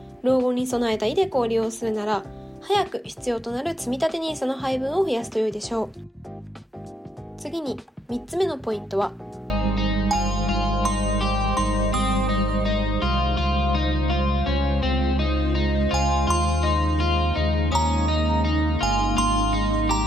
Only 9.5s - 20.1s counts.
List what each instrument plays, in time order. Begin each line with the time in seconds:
Already playing: sub bass G#1, ambient pad D#3 G3 G#3 C5, clean electric guitar D#4, synth bell G#5
9.77 clean electric guitar D#4
10.11 sub bass G1, clean electric guitar F4, synth bell G#5
10.49 sub bass G#1, clean electric guitar F4
10.85 clean electric guitar D#4, synth bell C6
11.21 clean electric guitar G4
11.57 sub bass G#1, clean electric guitar D#4, synth bell C6
11.93 sub bass G#1, clean electric guitar C4, synth bell D#6
12.29 clean electric guitar D#4
12.65 clean electric guitar D#4
13.02 sub bass C2, clean electric guitar F4
13.37 sub bass C#2, ambient pad C#3 F4, clean electric guitar F4
13.75 clean electric guitar D#4
14.10 clean electric guitar F4
14.46 sub bass C#2, clean electric guitar C#4
14.83 sub bass C#2, clean electric guitar C4
15.19 clean electric guitar D#4
15.55 clean electric guitar D#4
15.91 sub bass C#2, clean electric guitar F4, synth bell G#5
16.27 sub bass D#2, ambient pad C#3 A#3 D#4, clean electric guitar F4, synth bell C6
16.63 clean electric guitar D#4
17.00 clean electric guitar F4
17.36 sub bass D#2, clean electric guitar D#4
17.72 sub bass D#2, clean electric guitar C#4, synth bell A#5, glockenspiel D#6
18.08 clean electric guitar D#4
18.45 clean electric guitar D#4
18.81 sub bass G1, clean electric guitar F4, synth bell G#5
19.17 sub bass G#1, ambient pad C3 G3, clean electric guitar F4, synth bell C6
19.53 clean electric guitar D#4
19.89 clean electric guitar G4, synth bell A#5